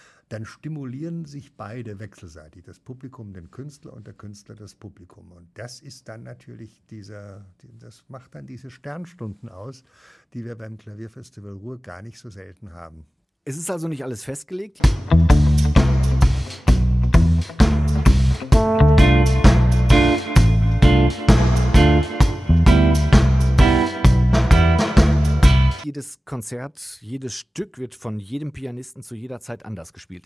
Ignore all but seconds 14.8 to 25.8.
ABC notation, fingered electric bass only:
X:1
M:4/4
L:1/16
Q:"Swing 16ths" 1/4=65
K:Ephr
V:1 name="Fingered electric bass" clef=bass
z E,, D,,2 C,,3 z B,,,2 E,, z D,,2 C,, z | z D,, C,,2 B,,,3 z A,,,2 C,, z B,,,2 D,, z | z E,, D,,2 C,,3 z B,,,2 E,, z D,,2 C,, z |]